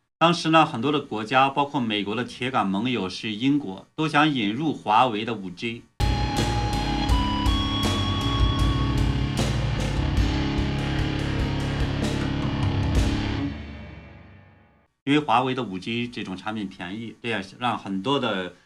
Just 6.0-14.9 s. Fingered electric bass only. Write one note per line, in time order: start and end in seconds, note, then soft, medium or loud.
6.00 6.24 B1 medium
6.35 6.66 A#1 medium
6.72 7.02 G#1 medium
7.09 7.70 C#1 medium
7.83 8.14 F#1 loud
8.20 8.52 A#1 medium
8.59 9.23 B1 medium
9.37 9.70 A#1 medium
9.76 10.10 G#1 medium
10.17 12.81 C#1 medium
12.95 13.29 C#1 medium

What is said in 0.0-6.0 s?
当时呢很多的国家，包括美国的铁杆盟友是英国，都想引入华为的五 G，